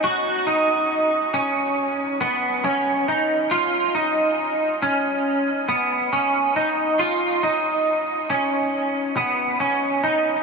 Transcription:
\new Staff \with { instrumentName = "Clean electric guitar" } { \time 4/4 \key ces \lydian \tempo 4 = 69 ges'8 ees'4 des'4 ces'8 des'8 ees'8 | f'8 ees'4 des'4 ces'8 des'8 ees'8 | f'8 ees'4 des'4 ces'8 des'8 ees'8 | }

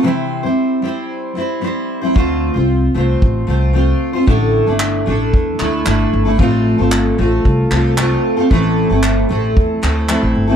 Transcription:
<<
  \new Staff \with { instrumentName = "Steel-string acoustic guitar" } { \time 4/4 \key a \phrygian \tempo 4 = 113 <c e g c' e' c''>8. <g c' e' c''>8. <g c' e' c''>4 <g c' e' c''>8 <g c' e' c''>8. <g c' e' c''>16 | <d a c' f' c''>8. <c' f' c''>8. <a c' f' c''>4 <a c' f' c''>8 <a c' f' c''>8. <c' f' c''>16 | <a, d a d' e' a'>8. <a d' e' a'>8. <a d' e' a'>4 <a d' e' a'>8 <a d' e' a'>8. <a d' e' a'>16 | <a, f a c' f' a'>8. <a c' f' a'>8. <a c' f' a'>4 <a c' f' a'>8 <a c' f' a'>8. <a c' f' a'>16 |
<a, e a c' e' a'>8. <a c' e' a'>8. <a c' e' a'>4 <a c' e' a'>8 <a c' e' a'>8. <a c' e' a'>16 | }
  \new Staff \with { instrumentName = "Upright bass" } { \clef bass \time 4/4 \key a \phrygian r1 | d,8. c,8. c,8 a,,8 c,4 r8 | a,,8. g,,8. a,,8 e,8 d,8 g,,8 g,,8 | a,,8. g,,8. a,,8 c,8 c,4 r8 |
a,,8. g,,8. a,,8 e,8 d,8. a,,16 g,,8 | }
  \new DrumStaff \with { instrumentName = "Drums" } \drummode { \time 4/4 r4 r4 r4 r4 | bd4 r4 bd4 r4 | bd4 hc4 bd8 hc8 hc4 | bd4 hc4 bd8 hc8 hc4 |
bd4 hc4 bd8 hc8 hc4 | }
>>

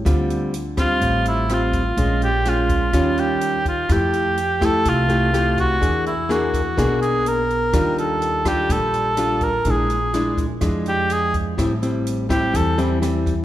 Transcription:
<<
  \new Staff \with { instrumentName = "Cor anglais" } { \time 4/4 \key d \minor \tempo 4 = 125 r4. f'4 e'8 f'4~ | f'8 g'8 f'4. g'4 f'8 | g'4. a'8 f'4. fis'8~ | fis'8 e'8 fis'4. gis'8 ais'4~ |
ais'8 a'4 g'8 a'4. bes'8 | aes'4. r4 g'8 aes'8 r8 | r4. g'8 a'8 r4. | }
  \new Staff \with { instrumentName = "Nylon-string guitar" } { \time 4/4 \key d \minor << { <g c' f'>4 r8 <g c' f'>4. <g c' f'>8 r8 | <aes des' f'>8 r8 <aes des' f'>4 <g des' f'>4. r8 | <a e' g'>4 r8 <a e' g'>4 <a e' g'>8 <a e' g'>4 | <ais d' gis'>8 r8 <ais d' gis'>8 r8 <ais d' gis'>4. r8 |
<g d' f'>4. <g d' f'>4. <g d' f'>8 r8 | <aes d' e'>8 r8 <aes d' e'>8 r8 <aes d' e'>2 | <g c' e'>8 <g c' e'>4 <g c' e'>4 <g c' e'>8 <g c' e'>8 r8 | } \\ { d2 a,2 | bes,2 ees2 | f2 c2 | e2 b,2 |
ees2 bes,2 | bes,2 f2 | a,2 e2 | } >> }
  \new Staff \with { instrumentName = "Upright bass" } { \clef bass \time 4/4 \key d \minor d,2 a,,2 | bes,,2 ees,2 | f,2 c,2 | e,2 b,,2 |
ees,2 bes,,2 | bes,,2 f,2 | a,,2 e,2 | }
  \new DrumStaff \with { instrumentName = "Drums" } \drummode { \time 4/4 <hh bd ss>8 hh8 hh8 <hh bd ss>8 <hh bd>8 hh8 <hh ss>8 <hh bd>8 | <hh bd>8 hh8 <hh ss>8 <hh bd>8 <hh bd ss>8 hh8 hh8 <hh bd>8 | <hh bd ss>8 hh8 hh8 <hh bd ss>8 <hh bd>8 hh8 <hh ss>8 <hh bd>8 | <hh bd>8 hh8 <hh ss>8 <hh bd>8 <hh bd ss>8 hh8 hh8 hh8 |
<hh bd ss>8 hh8 hh8 <hh bd ss>8 <hh bd>8 hh8 <hh ss>8 <hh bd>8 | <hh bd>8 hh8 <hh ss>8 <hh bd>8 <hh bd ss>8 hh8 hh8 <hh bd>8 | <hh bd ss>8 hh8 hh8 <hh bd ss>8 <hh bd>8 hh8 <hh ss>8 <hh bd>8 | }
>>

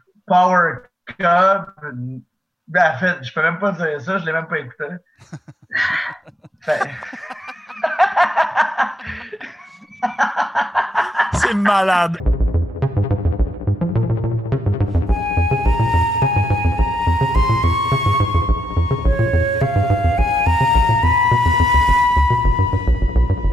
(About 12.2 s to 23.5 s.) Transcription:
<<
  \new Staff \with { instrumentName = "Flute" } { \time 4/4 \key bes \minor \tempo 4 = 106 r1 | r4 aes''4 bes''4 aes''4 | bes''4 c'''8 des'''4. r4 | des''4 f''4 aes''8 bes''4 ces'''8~ |
ces'''2. r4 | }
  \new Staff \with { instrumentName = "Analog synth bass" } { \clef bass \time 4/4 \key bes \minor bes,,16 bes,,16 f,16 r16 des16 aes,16 aes,16 f,16 bes,,16 r16 aes,16 f16 bes,16 bes,16 bes,16 r16 | des16 aes,16 aes,16 f,16 bes,,16 r16 f,16 des16 bes,,16 bes,16 f,16 r16 des16 aes,16 aes,16 f,16 | bes,,16 r16 f,16 des16 bes,,16 bes,16 f,16 r16 des16 aes,16 aes,16 f,16 bes,,16 r16 f,16 des16 | bes,,16 bes,16 f,16 r16 des16 aes,16 aes,16 f,16 bes,,16 r16 f,16 des16 bes,,16 bes,16 f,16 r16 |
b,16 f,16 f,16 d,16 g,,16 r16 d,16 b,16 g,,16 g,16 g,16 b,,16 g,,16 b,,16 g,16 g,,16 | }
>>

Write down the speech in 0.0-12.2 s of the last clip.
Power Cup. Ben, en fait, je peux même pas dire ça, je l'ai même pas écouté. Fait- C'est malade.